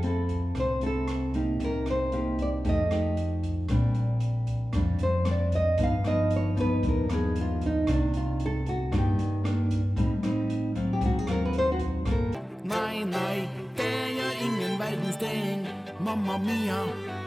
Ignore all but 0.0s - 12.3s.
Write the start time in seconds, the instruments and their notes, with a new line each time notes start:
Already playing: fingered electric bass F2, nylon-string guitar F3 A4
0.03 nylon-string guitar C4 E4 A4, closed hi-hat
0.29 kick, closed hi-hat
0.55 fingered electric bass C2, nylon-string guitar C3, kick, cross-stick, closed hi-hat
0.60 nylon-string guitar C5
0.81 nylon-string guitar C4 E4 A4, closed hi-hat
0.86 nylon-string guitar A4
1.08 cross-stick, closed hi-hat
1.34 nylon-string guitar A#3 D#4 G4, kick, closed hi-hat
1.60 fingered electric bass C2, nylon-string guitar C3, kick, closed hi-hat
1.64 nylon-string guitar A#4
1.86 cross-stick, closed hi-hat
1.90 nylon-string guitar C5
2.12 nylon-string guitar A#3 D#4 G4, closed hi-hat
2.39 nylon-string guitar D5, kick, closed hi-hat
2.64 fingered electric bass F2, nylon-string guitar F3 A3 D#4 G4, kick, closed hi-hat
2.69 nylon-string guitar D#5
2.90 nylon-string guitar A3 D#4 G4, cross-stick, closed hi-hat
3.17 closed hi-hat
3.43 kick, closed hi-hat
3.69 fingered electric bass A#1, nylon-string guitar A#2 G3 C4 D4, kick, cross-stick, closed hi-hat
3.94 closed hi-hat
4.20 closed hi-hat
4.47 kick, closed hi-hat
4.73 fingered electric bass F2, nylon-string guitar F3 G3 C4 D4, kick, cross-stick, closed hi-hat
4.99 fingered electric bass F2, closed hi-hat
5.03 nylon-string guitar C5
5.25 nylon-string guitar G3 C4 D4, cross-stick, closed hi-hat
5.31 nylon-string guitar D5
5.52 nylon-string guitar D#5, kick, closed hi-hat
5.78 fingered electric bass G1, nylon-string guitar G2 F3 B3 D#4, kick, closed hi-hat
5.83 nylon-string guitar F5
6.04 nylon-string guitar F3 B3 D#4 D#5, cross-stick, closed hi-hat
6.30 closed hi-hat
6.36 nylon-string guitar C#5
6.56 nylon-string guitar F3 B3 D#4, kick, closed hi-hat
6.60 nylon-string guitar B4
6.83 fingered electric bass D#2, nylon-string guitar G2, kick, closed hi-hat
6.88 nylon-string guitar A#4
7.09 fingered electric bass D#2, nylon-string guitar F3 B3 D#4, cross-stick, closed hi-hat
7.13 nylon-string guitar G#4
7.36 closed hi-hat
7.41 nylon-string guitar F4
7.61 kick, closed hi-hat
7.66 nylon-string guitar D#4
7.87 fingered electric bass C2, nylon-string guitar C3 D#3 A#3 D4, kick, cross-stick, closed hi-hat
7.94 nylon-string guitar D4
8.14 nylon-string guitar F4, closed hi-hat
8.40 closed hi-hat
8.46 nylon-string guitar A4
8.66 nylon-string guitar F#4, kick, closed hi-hat
8.91 nylon-string guitar G2 D#3 A#3 D4, fingered electric bass G2, kick, cross-stick, closed hi-hat
8.98 nylon-string guitar G4
9.17 fingered electric bass G2, closed hi-hat
9.44 nylon-string guitar D#3 A#3 D4, cross-stick, closed hi-hat
9.70 kick, closed hi-hat
9.96 fingered electric bass A1, nylon-string guitar A2 G3 C4 D#4, kick, closed hi-hat
10.23 nylon-string guitar G3 C4 D#4, cross-stick, closed hi-hat
10.50 closed hi-hat
10.75 nylon-string guitar F#3 C4 F4, kick, closed hi-hat
10.93 nylon-string guitar G4
11.01 fingered electric bass G#1, nylon-string guitar G#2, kick, closed hi-hat
11.06 nylon-string guitar F#4
11.19 nylon-string guitar G#4
11.27 fingered electric bass D#2, nylon-string guitar F#3 C4 F4, cross-stick, closed hi-hat
11.31 nylon-string guitar A#4
11.45 nylon-string guitar B4
11.53 closed hi-hat
11.58 nylon-string guitar C5
11.72 nylon-string guitar F#4
11.79 kick, closed hi-hat
12.05 fingered electric bass G1, nylon-string guitar G3 A#3 F4 A4, kick, cross-stick, closed hi-hat
12.11 nylon-string guitar A#4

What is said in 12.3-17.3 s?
nei, nei, det gjør ingen verdens ting. Mamma mia,